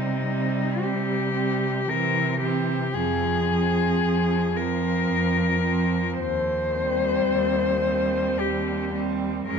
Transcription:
Already playing: C3 G3 C4 D#4
0.27 G3 C4
0.81 C3 G4
1.34 G3 C4
1.87 C3 E3 C4 A#4
2.40 E3 C4 G4
2.93 F2 F3 C4 G#4
3.46 F3 C4
4.01 F2
4.54 F3 C4 A#4
5.09 F2
5.62 F3 C4
6.18 D#2 C5
6.73 G3 C4
7.27 D#2
7.82 G3 C4
8.38 D#2 G4
8.93 G3 C4
9.47 F2 G#3 C#4 A#4

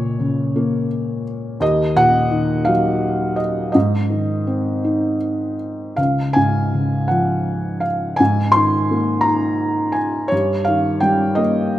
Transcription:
Already playing: C#2 A#2 C#5
0.20 C#3
0.56 A#3
1.60 D#2 D#5
1.96 A#2 F#5
2.31 D#3
2.65 F#3 F5
3.36 D#5
3.72 G#2 D#5
4.10 D#3
4.47 C4
4.84 D#4
5.96 C#2 F5
6.33 G#2 G#5
6.74 C#3
7.08 F3 F#5
7.80 F5
8.16 G#2 G#5
8.52 C6
8.56 D#3
8.91 A#3
9.21 A#5
9.26 D#4
9.92 G#5
10.28 G2 C#5
10.65 D#3 F5
11.00 G3 G5
11.35 A#3 D#5

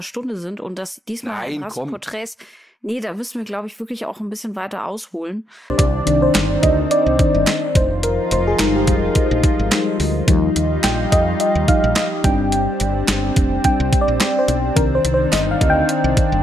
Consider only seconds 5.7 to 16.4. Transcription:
Already playing: G3 C4 D4 G4 A#4 C5 D5
5.78 C2 D#3 C4 D5, kick, closed hi-hat
6.06 C2 D#3 C4 D4, closed hi-hat
6.22 C5
6.35 G1, snare, clap, closed hi-hat
6.63 D2 D#5, kick, closed hi-hat
6.91 D5, closed hi-hat
7.06 C2
7.19 D#3 C4 D4, kick, closed hi-hat
7.34 G1
7.47 snare, clap, closed hi-hat
7.75 F1 F3 D#4 F4 C5, kick, closed hi-hat
8.03 A#4, closed hi-hat
8.31 F1 C5, closed hi-hat
8.47 G#4
8.59 G1 G3 G#3 D#4 A#4, snare, clap, closed hi-hat
8.76 G4
8.87 F1, kick, closed hi-hat
9.15 kick, closed hi-hat
9.31 A#1
9.43 kick, closed hi-hat
9.59 G#1
9.71 G3 G#3 D#4, snare, clap, closed hi-hat
10.00 D2, open hi-hat
10.27 D#2 F3 G3 D#4 F4, kick, closed hi-hat
10.56 D#2, closed hi-hat
10.84 A#1 G5, snare, clap, closed hi-hat
11.12 F2 D#5, kick, closed hi-hat
11.40 D#5, closed hi-hat
11.55 D#2
11.68 F3 G3 D#4 F5, kick, closed hi-hat
11.84 A#1
11.96 D#5, snare, clap, closed hi-hat
12.24 G1 G3 C4 D4 G5, kick, closed hi-hat
12.52 closed hi-hat
12.80 G1, closed hi-hat
13.08 G1, snare, clap, closed hi-hat
13.36 F1, kick, closed hi-hat
13.64 G3 C4 D4 G5, kick, closed hi-hat
13.80 C2
13.93 kick, closed hi-hat
14.01 D5
14.08 A#1
14.20 snare, clap, closed hi-hat
14.39 C5
14.48 B1, closed hi-hat
14.75 C2 D#3 C4 D4 A#4, kick, closed hi-hat
14.95 C5
15.05 C2, closed hi-hat
15.14 C5
15.32 G1 D#5, snare, clap, closed hi-hat, tambourine
15.51 F5
15.61 D2, kick, closed hi-hat
15.70 G5
15.89 closed hi-hat
16.04 C2
16.17 kick, closed hi-hat
16.32 G1

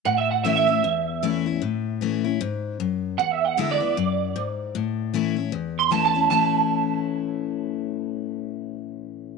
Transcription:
0.05 A2 F#5
0.17 E5
0.31 F#5
0.43 E3 A3 C#4 E4 E5
0.56 E5
0.67 C#4 E4
0.84 E2
1.23 E3 A3 C#4 E4
1.46 C#4 E4
1.62 A2
2.01 E3 A3 C#4 E4
2.24 C#4 E4
2.41 G#2
2.80 F#2
3.18 E2 F#5
3.31 E5
3.45 F#5
3.57 D3 G#3 B3 E4 E5
3.71 D5
3.80 B3 E4
3.97 F#2
4.36 G#2
4.75 A2
5.13 E3 A3 C#4 E4
5.36 C#4 E4
5.52 E2
5.79 C6
5.91 E3 A3 C#4 E4 A5
6.05 A5
6.15 C#4 E4
6.30 A2 E3 A3 C#4 E4 A5

